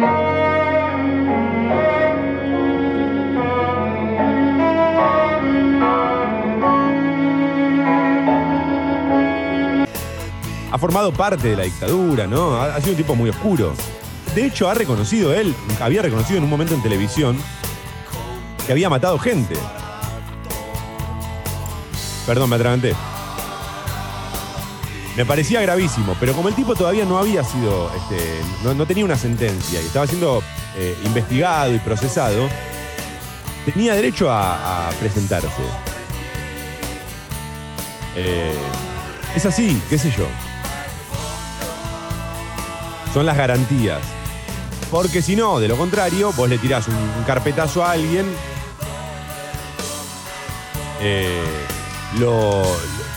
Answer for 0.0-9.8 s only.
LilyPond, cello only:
\new Staff \with { instrumentName = "Cello" } { \time 4/4 \key ges \major \tempo 4 = 73 ees'4 des'8 bes8 ees'8 des'4. | ces'8 a8 des'8 fes'8 ees'8 des'8 ces'8 a8 | cis'2. cis'4 | }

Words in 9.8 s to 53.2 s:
ha formado parte de la dictadura, ¿no? Ha sido un tipo muy oscuro. De hecho, ha reconocido él, había reconocido en un momento en televisión que había matado gente. Perdón, me atraganté. Me parecía gravísimo, pero como el tipo todavía no había sido, este, no, tenía una sentencia y estaba siendo eh, investigado y procesado, tenía derecho a, presentarse. Eh, es así, qué sé yo. Son las garantías. Porque si no, de lo contrario, vos le tirás un carpetazo a alguien, eh, lo,